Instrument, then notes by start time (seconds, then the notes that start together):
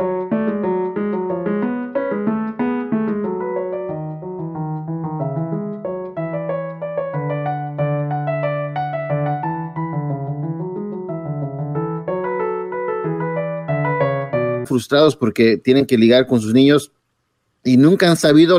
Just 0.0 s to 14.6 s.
grand piano
0.00 F#3 C#5
0.31 A3 D5
0.47 G#3
0.63 F#3
0.96 G#3
1.13 F#3
1.30 F3 C#5
1.46 G#3
1.62 B3
1.95 C#4 B4
2.11 G#3
2.27 A3 A4
2.59 B3 G#4
2.92 A3
3.08 G#3
3.24 F#3 A4
3.40 B4
3.56 C#5
3.72 D5
3.89 D#3 D#5
4.22 F#3
4.39 E3
4.55 D#3
4.88 E3
5.04 D#3
5.20 C#3 E5
5.36 E3
5.52 G#3
5.85 F#3 C#5
6.17 E3 E5
6.33 D5
6.49 C#5
6.82 D5
6.97 C#5
7.13 D3 B4
7.30 D5
7.46 F#5
7.78 D3 D5
8.11 F#5
8.27 E5
8.43 D5
8.76 F#5
8.93 E5
9.10 D3 D5
9.26 F#5
9.43 E3 A5
9.76 E3 B5
9.93 D3
10.10 C#3
10.27 D3
10.43 E3
10.60 F#3
10.76 G#3
10.92 F#3
11.09 E3 E5
11.25 D3
11.42 C#3
11.58 D3
11.75 E3 A4
12.08 F#3 C#5
12.24 B4
12.40 A4
12.72 B4
12.88 A4
13.04 E3 G#4
13.20 B4
13.36 D5
13.68 D3 E5
13.85 B4
14.00 C#3 C#5
14.33 B2 D5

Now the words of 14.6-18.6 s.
frustrados porque tienen que ligar con sus niños y nunca han sabido